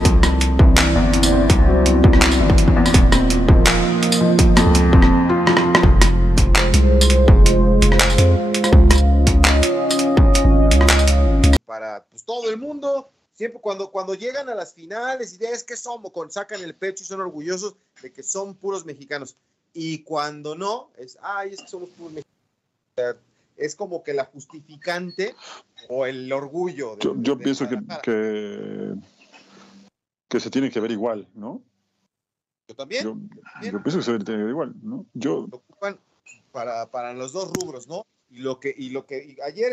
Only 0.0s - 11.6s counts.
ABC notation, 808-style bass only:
X:1
M:4/4
L:1/16
Q:1/4=166
K:Fphr
V:1 name="808-style bass" clef=bass
C,,8- C,,2 =G,,,6 | C,,6 C,,4 =G,,,2 z4 | E,,,8- E,,,2 z6 | z3 D,,3 E,,,2 z8 |
F,,,8- F,,,2 C,,6 | F,,,6 F,,,4 F,,2 z4 | D,,8- D,,2 z6 | z3 A,,,3 D,,6 A,,,2 D,,2 |]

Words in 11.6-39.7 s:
para pues, todo el mundo. Siempre cuando, cuando llegan a las finales y es que somos, con, sacan el pecho y son orgullosos de que son puros mexicanos. Y cuando no, es, ay, es que somos puros mexicanos es como que la justificante o el orgullo. yo, pienso que, que, se tiene que ver igual, ¿no? Yo también. Yo, pienso que se tiene que ver igual, ¿no? Yo... Para, para los dos rubros, ¿no? Y lo que, y lo que ayer